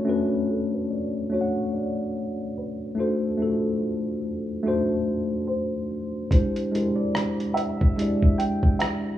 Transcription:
0.00 0.05 A3 medium
0.00 0.06 C#4 medium
0.00 0.07 D4 medium
0.00 0.08 F#4 medium
0.00 1.35 C#5 medium
0.05 0.86 A3 medium
0.05 0.87 C#4 medium
0.05 0.87 D4 medium
0.05 0.88 F#4 medium
0.09 0.89 B4 medium
0.49 0.71 A4 medium
0.73 0.91 B4 medium
0.90 1.33 D5 medium
1.30 2.40 A3 medium
1.30 2.41 D4 medium
1.30 2.42 F#4 medium
1.30 1.71 C#5 medium
1.35 1.41 C#5 soft
1.41 2.46 F#5 medium
1.73 2.59 D5 medium
2.58 2.96 B4 medium
2.95 3.26 A3 medium
2.95 3.26 D4 medium
2.95 3.27 D#4 medium
2.95 3.28 F#4 medium
2.95 3.78 A4 medium
3.00 3.28 C5 medium
3.37 4.19 A3 medium
3.37 4.20 D4 medium
3.37 4.20 D#4 soft
3.37 3.48 F4 soft
3.42 4.22 A4 medium
3.47 4.24 F#4 soft
4.63 5.73 A3 medium
4.63 5.74 D4 medium
4.63 5.75 D#4 medium
4.63 5.75 F#4 medium
4.68 5.76 C5 medium
5.47 6.29 C5 medium
6.31 6.60 G#3 medium
6.31 6.60 D4 medium
6.31 6.61 E4 medium
6.31 6.62 G4 medium
6.31 6.99 C5 medium
6.31 kick loud
6.31 closed hi-hat medium
6.36 6.62 C5 medium
6.56 closed hi-hat soft
6.71 7.53 G#3 medium
6.71 7.53 D4 soft
6.71 7.54 E4 medium
6.71 7.55 G4 medium
6.71 closed hi-hat medium
6.76 7.55 A#4 medium
6.96 7.58 D5 medium
7.15 cross-stick medium
7.15 closed hi-hat medium
7.40 closed hi-hat soft
7.54 8.41 E5 loud
7.54 closed hi-hat medium
7.81 kick medium
7.97 9.07 G#3 medium
7.97 9.08 D4 medium
7.97 9.08 E4 medium
7.97 9.09 G4 medium
7.97 closed hi-hat medium
8.02 9.10 D5 medium
8.23 kick medium
8.38 8.78 G5 medium
8.38 closed hi-hat medium
8.63 kick medium
8.79 8.89 E5 medium
8.79 cross-stick loud
8.79 closed hi-hat medium

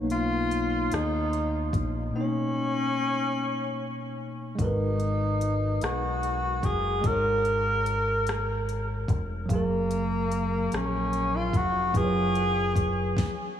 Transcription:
0.00 0.88 B1 medium
0.00 2.10 A#3 medium
0.00 2.08 B3 medium
0.00 2.12 D#4 medium
0.00 2.17 C#5 medium
0.10 0.95 F4 loud
0.10 closed hi-hat medium
0.51 closed hi-hat medium
0.92 1.70 D#2 medium
0.92 1.74 D#4 medium
0.92 cross-stick medium
0.92 closed hi-hat medium
1.33 closed hi-hat soft
1.73 2.10 A#1 medium
1.73 kick medium
1.73 closed hi-hat soft
2.11 4.53 B2 medium
2.11 4.55 A#3 medium
2.16 4.15 C#4 loud
2.16 4.57 D#4 medium
2.21 4.58 C#5 medium
4.55 6.98 G#3 medium
4.55 7.00 F#4 medium
4.55 kick loud
4.55 closed hi-hat medium
4.59 5.78 G#1 medium
4.59 5.85 D#4 medium
4.59 7.01 A#4 medium
4.65 7.03 B4 medium
5.00 closed hi-hat medium
5.41 closed hi-hat medium
5.81 6.60 B1 medium
5.81 6.67 F#4 medium
5.81 cross-stick medium
5.81 closed hi-hat medium
6.23 closed hi-hat soft
6.63 7.00 F#1 medium
6.63 7.08 G#4 medium
6.63 kick medium
6.63 closed hi-hat soft
7.01 9.05 G#1 medium
7.01 9.44 G#3 medium
7.01 9.45 F#4 medium
7.01 kick loud
7.01 closed hi-hat medium
7.06 9.09 A#4 loud
7.06 9.47 A#4 medium
7.11 9.48 C#5 medium
7.45 closed hi-hat soft
7.86 closed hi-hat medium
8.27 cross-stick medium
8.27 closed hi-hat medium
8.69 closed hi-hat soft
9.08 9.46 F1 medium
9.08 kick medium
9.08 closed hi-hat soft
9.46 11.88 F#3 medium
9.46 11.90 F5 medium
9.46 kick medium
9.50 10.68 F#1 medium
9.50 10.76 A#3 medium
9.50 11.91 G#4 medium
9.50 closed hi-hat medium
9.55 11.93 A#4 medium
9.91 closed hi-hat medium
10.32 closed hi-hat medium
10.72 11.54 A#1 medium
10.72 11.37 C#4 medium
10.72 cross-stick medium
10.72 closed hi-hat medium
11.13 closed hi-hat soft
11.36 11.58 F4 medium
11.53 11.90 F1 medium
11.53 11.99 F#4 medium
11.53 kick medium
11.53 closed hi-hat soft
11.93 13.13 F#1 medium
11.93 13.16 F#3 medium
11.93 13.17 F4 medium
11.93 13.17 G#4 medium
11.93 kick loud
11.93 closed hi-hat medium
11.97 13.59 G#4 loud
11.97 12.02 B4 medium
12.04 13.22 C#5 medium
12.35 closed hi-hat medium
12.76 kick medium
12.76 closed hi-hat medium
13.17 kick medium
13.17 snare medium

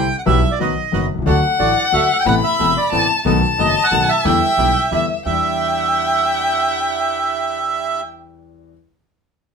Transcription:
0.00 0.16 G5 loud
0.18 0.22 F#5 medium
0.26 0.40 B1 medium
0.26 0.40 B1 loud
0.26 0.40 B2 loud
0.26 0.40 E3 medium
0.26 0.40 G3 medium
0.26 0.40 B3 medium
0.26 0.40 E4 medium
0.26 0.40 G4 medium
0.26 0.40 B4 medium
0.26 0.52 E5 loud
0.51 0.59 D5 medium
0.59 0.74 B1 medium
0.59 0.74 B2 medium
0.59 0.73 D#3 soft
0.59 0.73 F#3 soft
0.59 0.74 B3 soft
0.59 0.74 D#4 medium
0.59 0.74 F#4 medium
0.59 0.74 F#4 soft
0.59 0.74 B4 medium
0.59 1.06 D#5 medium
0.92 1.07 F#1 medium
0.92 1.07 F#2 medium
0.92 1.06 D#3 soft
0.92 1.07 F#3 soft
0.92 1.07 B3 soft
0.92 1.07 D#4 medium
0.92 1.07 F#4 soft
0.92 1.07 F#4 medium
0.92 1.07 B4 medium
1.14 1.18 B1 medium
1.14 1.17 B1 medium
1.14 1.21 C2 medium
1.18 1.22 C2 medium
1.18 1.25 C#2 medium
1.22 1.26 C#2 medium
1.22 1.40 D2 loud
1.22 1.40 D4 medium
1.22 1.40 F#4 medium
1.22 1.40 A4 medium
1.26 1.40 D2 medium
1.26 1.40 D3 medium
1.26 1.40 F#3 medium
1.26 1.40 A3 medium
1.26 1.41 F#4 medium
1.26 2.28 F#5 loud
1.59 1.74 A1 medium
1.59 1.74 A2 medium
1.59 1.73 D3 soft
1.59 1.73 F#3 soft
1.59 1.74 A3 soft
1.59 1.73 D4 medium
1.59 1.73 F#4 soft
1.59 1.74 F#4 medium
1.59 1.73 A4 medium
1.59 1.85 D5 medium
1.85 1.93 F#5 medium
1.92 2.07 D2 medium
1.92 2.07 D3 medium
1.92 2.07 F#3 soft
1.92 2.07 A3 soft
1.92 2.07 D4 medium
1.92 2.07 F#4 medium
1.92 2.07 F#4 soft
1.92 2.07 A4 medium
1.92 2.16 E5 medium
2.20 2.23 G5 loud
2.25 2.40 A1 loud
2.25 2.40 A1 medium
2.25 2.40 A2 medium
2.25 2.40 C3 medium
2.25 2.40 A3 medium
2.25 2.40 B3 medium
2.25 2.40 C4 medium
2.25 2.40 E4 medium
2.25 2.40 A4 medium
2.25 2.35 F#5 loud
2.25 2.92 B5 loud
2.44 2.74 E5 loud
2.59 2.73 E1 medium
2.59 2.74 E1 medium
2.59 2.74 E2 medium
2.59 2.73 C3 soft
2.59 2.74 A3 soft
2.59 2.73 B3 medium
2.59 2.74 B3 soft
2.59 2.73 C4 medium
2.59 2.74 E4 medium
2.59 2.73 A4 medium
2.77 3.08 D5 medium
2.91 3.06 A1 medium
2.91 3.06 A2 medium
2.91 3.06 C3 soft
2.91 3.06 A3 soft
2.91 3.06 B3 medium
2.91 3.06 B3 soft
2.91 3.06 C4 medium
2.91 3.06 E4 medium
2.91 3.06 A4 medium
2.91 3.23 A5 loud
3.25 3.39 B1 loud
3.25 3.40 B1 loud
3.25 3.40 B2 loud
3.25 3.40 D#3 medium
3.25 3.40 A3 medium
3.25 3.39 B3 medium
3.25 3.40 B3 medium
3.25 3.40 D#4 medium
3.25 3.40 F#4 medium
3.25 3.40 A4 loud
3.25 4.26 A5 loud
3.58 3.73 F#1 medium
3.58 3.73 F#2 medium
3.58 3.73 D#3 soft
3.58 3.73 A3 soft
3.58 3.73 B3 medium
3.58 3.73 B3 soft
3.58 3.73 D#4 medium
3.58 3.74 F#4 medium
3.58 3.73 A4 medium
3.58 3.85 D#5 medium
3.84 4.10 F#5 loud
3.91 4.06 B1 medium
3.91 4.06 B2 medium
3.91 4.06 D#3 medium
3.91 4.06 A3 soft
3.91 4.06 B3 medium
3.91 4.06 B3 soft
3.91 4.06 D#4 soft
3.91 4.06 F#4 medium
3.91 4.06 A4 medium
4.09 5.05 E5 loud
4.24 4.39 E2 loud
4.24 4.39 E2 medium
4.24 4.39 D3 medium
4.24 4.40 E3 medium
4.24 4.40 G3 medium
4.24 4.40 B3 medium
4.24 4.39 D4 medium
4.24 4.39 E4 medium
4.24 4.40 E4 medium
4.24 4.39 G4 medium
4.24 4.91 G5 loud
4.57 4.72 B1 medium
4.57 4.73 B1 medium
4.57 4.72 B2 medium
4.57 4.72 D3 soft
4.57 4.73 G3 soft
4.57 4.73 B3 soft
4.57 4.72 D4 medium
4.57 4.72 E4 medium
4.57 4.73 E4 medium
4.57 4.72 G4 medium
4.91 5.06 E2 medium
4.91 5.06 D3 soft
4.91 5.06 E3 medium
4.91 5.06 G3 soft
4.91 5.06 B3 soft
4.91 5.06 D4 medium
4.91 5.06 E4 medium
4.91 5.06 G4 medium
4.91 5.23 E5 medium
5.25 5.40 E2 medium
5.25 8.71 E2 medium
5.25 8.71 G3 medium
5.25 8.01 D4 medium
5.25 8.71 D4 medium
5.25 8.01 E4 medium
5.25 8.71 E4 medium
5.25 8.01 G4 medium
5.25 8.01 E5 loud
5.25 8.01 G5 medium

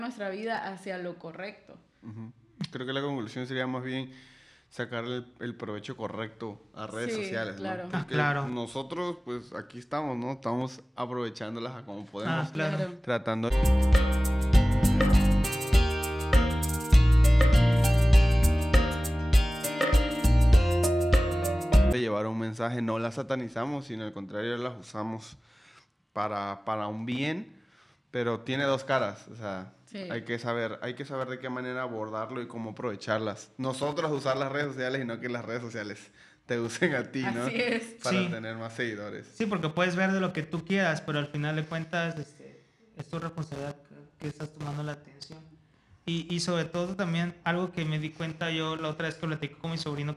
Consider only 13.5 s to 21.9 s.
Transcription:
13.50 14.53 C3 medium
13.50 13.94 D#3 medium
13.50 14.83 C4 medium
13.50 15.44 G4 medium
13.50 shaker soft
13.63 14.49 C2 medium
13.63 shaker medium
13.82 shaker soft
13.93 15.14 D#3 medium
13.93 kick loud
13.93 cross-stick medium
13.93 shaker soft
14.12 shaker soft
14.25 shaker medium
14.42 shaker soft
14.53 14.78 G1 medium
14.53 15.81 C3 medium
14.53 kick medium
14.53 shaker soft
14.72 shaker soft
14.83 15.39 G1 medium
14.83 15.81 C4 medium
14.83 shaker medium
15.01 cross-stick medium
15.01 shaker soft
15.04 shaker soft
15.10 kick loud
15.10 shaker soft
15.14 15.73 D#3 medium
15.14 shaker soft
15.20 shaker soft
15.24 shaker soft
15.31 shaker soft
15.44 15.74 G4 medium
15.44 shaker medium
15.52 shaker soft
15.61 shaker soft
15.67 shaker soft
15.73 16.74 D#2 medium
15.73 16.93 D#3 medium
15.73 17.83 G4 medium
15.73 kick loud
15.73 shaker soft
15.90 shaker soft
16.03 shaker medium
16.20 shaker soft
16.33 17.52 A#3 medium
16.33 kick loud
16.33 cross-stick medium
16.33 shaker soft
16.50 shaker soft
16.63 shaker medium
16.69 shaker medium
16.73 shaker soft
16.80 shaker soft
16.84 shaker soft
16.90 17.49 A#1 medium
16.90 kick loud
16.90 shaker soft
16.94 18.13 D#3 medium
16.94 shaker soft
17.12 shaker soft
17.24 19.63 D4 medium
17.24 shaker medium
17.41 cross-stick medium
17.41 shaker soft
17.53 18.39 A#1 medium
17.53 18.73 A#3 medium
17.53 kick medium
17.53 shaker soft
17.72 shaker soft
17.76 shaker soft
17.78 shaker soft
17.81 18.13 G4 medium
17.81 shaker soft
17.84 shaker medium
17.88 shaker soft
17.93 shaker soft
17.97 shaker soft
18.01 shaker soft
18.13 19.33 D#3 medium
18.13 20.23 G4 medium
18.13 kick loud
18.13 shaker soft
18.31 shaker soft
18.43 19.29 D#2 medium
18.43 shaker medium
18.61 shaker soft
18.74 19.93 A#3 medium
18.74 kick loud
18.74 cross-stick medium
18.74 shaker soft
18.91 shaker soft
19.05 shaker medium
19.33 21.13 D#3 medium
19.33 kick loud
19.33 shaker soft
19.51 shaker soft
19.55 shaker soft
19.60 20.61 D4 medium
19.60 shaker soft
19.64 shaker medium
19.81 cross-stick medium
19.81 shaker soft
19.83 cross-stick medium
19.83 cross-stick soft
19.87 cross-stick soft
19.89 cross-stick soft
19.92 20.60 A#3 medium
19.92 kick medium
19.92 cross-stick soft
19.92 shaker soft
20.11 shaker soft
20.15 shaker soft
20.19 shaker soft
20.22 20.48 A#1 medium
20.22 20.54 G4 medium
20.22 shaker soft
20.24 shaker medium
20.41 shaker soft
20.53 21.54 F2 medium
20.53 21.72 F2 medium
20.53 21.93 F4 medium
20.53 20.85 C5 medium
20.53 kick loud
20.53 shaker soft
20.71 shaker soft
20.83 21.45 D#5 medium
20.83 shaker medium
21.01 shaker soft
21.13 21.93 D#3 medium
21.13 kick loud
21.13 cross-stick medium
21.13 shaker soft
21.31 shaker soft
21.42 21.49 D5 medium
21.42 shaker medium
21.61 shaker soft
21.72 21.93 C2 medium
21.72 21.93 F2 medium
21.72 21.93 D#5 loud
21.72 kick medium
21.72 shaker soft

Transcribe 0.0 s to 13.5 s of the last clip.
nuestra vida hacia lo correcto. Creo que la conclusión sería más bien sacarle el, provecho correcto a redes sociales. Claro. Ah, claro. Nosotros, pues aquí estamos, ¿no? Estamos aprovechándolas a como podemos. Ah, claro. Tratando